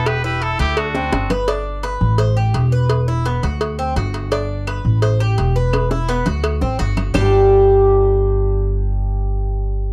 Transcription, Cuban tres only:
\new Staff \with { instrumentName = "Cuban tres" } { \time 4/4 \key g \major \tempo 4 = 169 b8 e'4 a4 c'4 b'8 | d'4 b'4 c''8 g'4 b'8~ | b'8 e'8 b8 fis'4 c'8 fis'4 | d'4 b'4 c''8 g'4 b'8~ |
b'8 e'8 b8 fis'4 c'8 fis'4 | <g d' g'>1~ | <g d' g'>1 | }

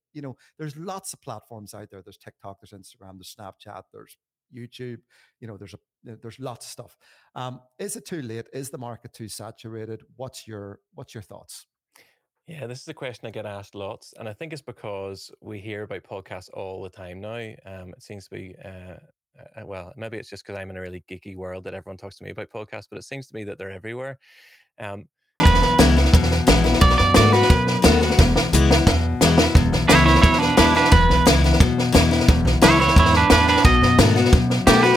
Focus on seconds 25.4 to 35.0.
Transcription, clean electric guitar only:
\new Staff \with { instrumentName = "Clean electric guitar" } { \time 4/4 \key e \major \tempo 4 = 176 b'4 r2. | d''8 d''8 d''8 b'2~ b'8~ | b'8 r2. r8 | r4 <e' cis''>8 <e' cis''>8 <e' cis''>8 <d' b'>8 <d' b'>8 <d' b'>8 |
b'4 r2. | r4 <e' cis''>8 <e' cis''>8 <e' cis''>8 <d' b'>8 <d' b'>8 <d' b'>8 | dis''4 r2 g'8 b'8 | }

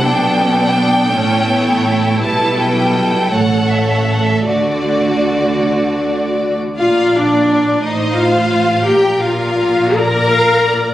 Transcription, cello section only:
\new Staff \with { instrumentName = "Cello section" } { \clef bass \time 6/8 \key d \major \tempo 4. = 55 b,4. a,4. | b,4. a,4. | d2~ d8 r8 | \key bes \major bes,4. a,4. |
bes,2. | }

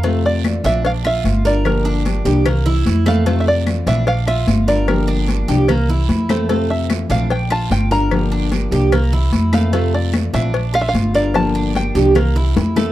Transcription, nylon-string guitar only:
\new Staff \with { instrumentName = "Nylon-string guitar" } { \time 4/4 \key f \major \tempo 4 = 148 <c a c' f'>4 <e a c' f'>8 <e a c' f'>8 r4. <g d' f'>8 | <d f bes d' g'>4 <f bes d' g'>8 <f bes d' g'>8 r4. <e bes c' e'>8 | <c a c' f'>4 <e a c' f'>8 <e a c' f'>8 r4. <g d' f'>8 | <d f bes d' g'>4 <f bes d' g'>8 <f bes d' g'>8 r4. <e bes c' e'>8 |
<c a c' f'>4 <e a c' f'>8 <e a c' f'>8 r4. <g d' f'>8 | <d f bes d' g'>4 <f bes d' g'>8 <f bes d' g'>8 r4. <e bes c' e'>8 | <c a c' f'>4 <e a c' f'>8 <e a c' f'>8 r4. <g d' f'>8 | <d f bes d' g'>4 <f bes g'>8 <f bes d' g'>8 r4. <e bes c' e'>8 | }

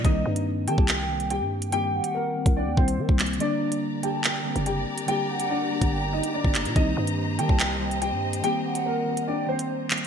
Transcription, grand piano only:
\new Staff \with { instrumentName = "Grand piano" } { \time 4/4 \key c \dorian \tempo 4 = 143 <ees' ees''>4 r8 <g' g''>4. <g' g''>4 | <g' g''>4 <bes bes'>4 <d' d''>8 <c' c''>4. | <d' d''>4 r8 <g' g''>4. <g' g''>4 | <g' g''>4 <d' d''>4. <ees' ees''>8 <d' d''>4 |
<ees' ees''>4 r8 <g' g''>4. <g' g''>4 | <g' g''>4 <bes bes'>4 <d' d''>8 <c' c''>4. | }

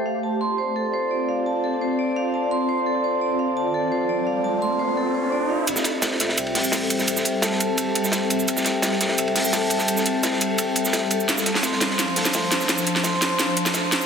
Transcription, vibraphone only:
\new Staff \with { instrumentName = "Vibraphone" } { \time 4/4 \key d \dorian \tempo 4 = 171 f''8 a''8 c'''8 c''8 a'8 c''8 d''8 f''8 | a''8 a'8 c''8 d''8 f''8 a''8 c'''8 c''8 | a'8 c''8 d''8 f''8 a''8 a'8 c''8 d''8 | f''8 a''8 c'''8 c''8 a'8 c''8 d''8 f''8 |
g'8 a'8 c''8 e''8 g''8 g'8 a'8 c''8 | e''8 g''8 a''8 a'8 g'8 a'8 r8 e''8 | g''8 g'8 a'8 c''8 e''8 g''8 a''8 a'8 | g'8 a'8 c''8 e''8 g''8 e''8 g'8 a'8 |
f''8 a''8 c'''8 c''8 f''8 a''8 c'''8 c''8 | f''8 a''8 c'''8 c''8 f''8 a''8 c'''8 c''8 | }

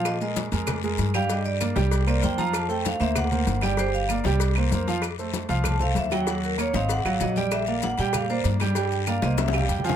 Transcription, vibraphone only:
\new Staff \with { instrumentName = "Vibraphone" } { \time 4/4 \key g \dorian \tempo 4 = 193 ees''8 ees''8 r2 r8 f''8 | ees''8 d''8 r4. d''8 g''8 bes''8 | a''8 g''8 f''8 e''8 ges''4. d''8 | c''8 f''8 r2. |
r2 a''8 f''8 e''8 g''8 | ges''8 bes'8 des''8 f''8 ges''8 f''8 ees''8 d''8 | e''8 f''8 ges''8 g''8 f''8 c''8 r4 | r8 g''8 f''8 ees''8 e''8 f''8 g''8 aes''8 | }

